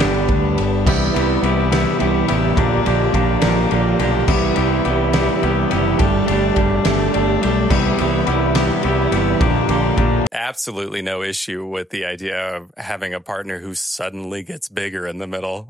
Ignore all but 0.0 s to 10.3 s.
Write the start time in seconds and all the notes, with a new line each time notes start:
Already playing: G4 B4 D5 B5
0.00 G1 G2 D3 G3 B3 D4 G4, snare, ride
0.28 D2, kick, ride
0.58 G1, ride
0.85 C2 C3 E3 G3 B3 E4 G4 B4 E5 B5, kick, crash
1.13 C2 C3 E3 G3 B3 E4 G4, ride
1.42 C2 C3 E3 G3 B3 E4, ride
1.46 G4
1.71 C3 E3 G3 B3 E4 G4, snare, ride
1.98 C2 C3 E3 G3 B3 E4 G4, ride
2.28 A1 C3 E3 G3 B3 E4 G4, ride
2.55 A#1 A#2 D3 F3 A#3 D4 G4 F5, kick, ride
2.60 D5 A#5
2.85 A#1 A#2 D3 F3 A#3 D4 G4, ride
3.13 A#1 A#2 D3 F3 A#3 D4 G4, kick, ride
3.40 A#1 A#2 D3 F3 A#3 D4 G4, snare, ride
3.69 A#1 A#2 D3 F3 A#3 D4 G4, ride
3.98 B1 A#2 D3 F3 A#3 D4 G4, ride
4.28 C2 C3 E3 G3 B3 E4 G4 B4 E5 B5, kick, crash
4.55 C2 C3 E3 G3 B3 E4 G4, ride
4.84 C2 C3 E3 G3 B3 E4 G4, ride
5.12 C3 E3 G3 B3 E4 G4, snare, ride
5.41 C2 C3 E3 G3 B3 E4 G4, ride
5.69 F#1 C3 E3 G3 B3 E4 G4, ride
5.98 G1 G3 A3 D4 G4 A4 D5 A5, kick, ride
6.26 G1 G3 A3 D4 G4, ride
6.31 G3 A3 D4 G4
6.56 G1 G3 A3 D4 G4, kick, ride
6.84 G1 G3 A3 D4 G4, snare, ride
7.13 G1 G3 A3 D4 G4, ride
7.42 B1 G3 A3 D4 G4, ride
7.70 C2 C3 E3 G3 B3 E4 G4 B4 E5 B5, kick, crash
7.98 C2 C3 E3 G3 B3 E4 G4, ride
8.26 C2 C3 E3 G3 B3 E4 G4, ride
8.54 C3 E3 G3 B3 E4 G4, snare, ride
8.83 C2 C3 E3 G3 B3 E4 G4, ride
9.11 G1 C3 E3 G3 B3 E4 G4, ride
9.40 A#1 A#2 D3 F3 A#3 D4 G4 D5 F5 A#5, kick, ride
9.68 A#1 A#2 D3 F3 A#3 D4 G4, ride
9.96 A#1 A#2 D3 F3 A#3 D4 G4, kick, ride